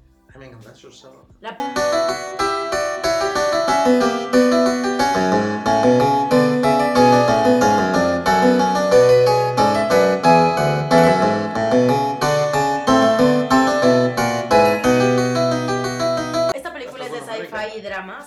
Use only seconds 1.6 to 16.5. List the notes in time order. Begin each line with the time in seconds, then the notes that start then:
Already playing: F#4 B4
1.76 D4 F#4
1.92 E4
2.09 F#4
2.39 E4 G4 E5
2.72 F#4 D5
3.04 E4 F#4 C#5
3.21 G4
3.36 D4 F#4
3.52 E4
3.68 C#4 F#4 E5
3.85 B3
4.01 A#3 G4
4.33 B3 F#4 D5
4.52 E4
4.66 F#4
4.84 G4
4.99 C#4 F#4 C#5
5.15 F#2
5.32 G#2
5.66 A2 C#4
5.83 B2
6.00 C#3
6.31 D3 B3 D5
6.63 C#3 E5
6.80 D5
6.95 B2 C#4 G#4 C#5
7.12 D4
7.28 A2 C#4
7.45 B3
7.61 G#2 C#4 F5
7.78 F#2
7.94 F2 D4
8.26 F#2 C#4 A4 F#5
8.42 B3
8.60 C#4
8.75 D4
8.92 B2 B3 F#4 D5
9.09 B4
9.26 G#4 C#5
9.57 G#2 C#4 A4 D5
9.75 E5
9.90 F#2 D4 B4 F#5
10.24 E2 E4 G#4 G#5
10.57 D2 F#5
10.91 E2 C#4 A4 E5
10.98 F#5
11.04 F#2 E5
11.22 G#2
11.56 A2
11.72 B2
11.89 C#3
12.22 D3 D4 F#4 F#5
12.54 C#3 A5
12.87 A2 C4 A4 C6
13.02 A3
13.19 D3 B3
13.51 C3 C4 A4 A5
13.67 D4
13.82 B2 E4
14.18 A#2 F#4 A#4 F#5
14.51 G#2 E4 B4 G#5
14.65 A#5
14.84 B2 D#4 D#5 F#5
15.00 G4
15.18 F#4
15.35 E4
15.52 D#4
15.68 G4
15.84 F#4
16.00 E4
16.17 D#4
16.34 E4